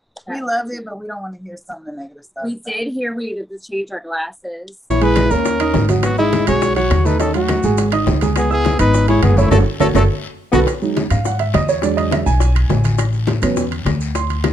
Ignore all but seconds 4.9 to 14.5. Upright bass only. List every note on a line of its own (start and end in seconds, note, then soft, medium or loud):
4.90 5.26 A#1 medium
5.31 5.72 D#2 medium
5.74 6.42 G#1 medium
6.48 6.88 B1 medium
6.91 7.58 D#2 medium
7.64 8.04 G#1 medium
8.07 8.74 C#2 medium
8.79 9.20 G#1 medium
9.23 9.50 F#1 medium
9.51 9.62 F#1 loud
9.80 9.91 F#1 medium
9.94 10.05 F#1 medium
10.53 10.64 B1 medium
11.11 11.51 G#2 medium
11.54 12.21 E2 medium
12.26 12.67 B1 medium
12.69 13.37 A1 medium
13.42 13.83 E2 medium
13.85 14.52 D2 medium